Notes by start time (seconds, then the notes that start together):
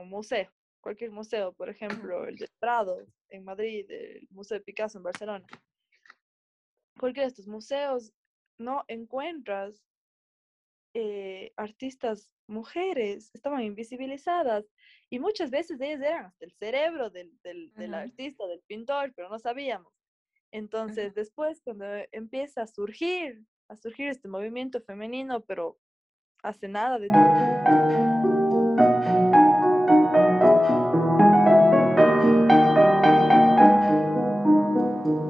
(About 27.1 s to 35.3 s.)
27.14 D#3 B4 G#5
27.41 B3
27.66 D#3 A#4 G5
27.95 A#3
28.24 G4
28.52 A#3
28.78 B2 D#5 F#5
29.06 F#3
29.33 D#4 G#5
29.62 F#4
29.88 D#4 F#5
30.14 F#3 D#5
30.41 E2 G#4 E5
30.69 B2
30.93 E3
31.19 G#3 G#5
31.33 F#5
31.46 E3 E5
31.72 B2 C#5
31.97 D#2 G4 D#5
32.23 A#2
32.50 D#3 G5
32.76 G3 D#5
33.03 D#3 G5
33.30 A#2 G5
33.58 G#2 B4 G#5
33.89 D#3
34.16 B3
34.45 D#4
34.75 B3
35.04 D#3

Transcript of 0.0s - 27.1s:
un museo, cualquier museo, por ejemplo, el de Prado en Madrid, el Museo de Picasso en Barcelona. Cualquiera de estos museos no encuentras eh, artistas mujeres, estaban invisibilizadas y muchas veces ellas eran hasta el cerebro del, del, artista, del pintor, pero no sabíamos. Entonces, después, cuando empieza a surgir, a surgir este movimiento femenino, pero hace nada de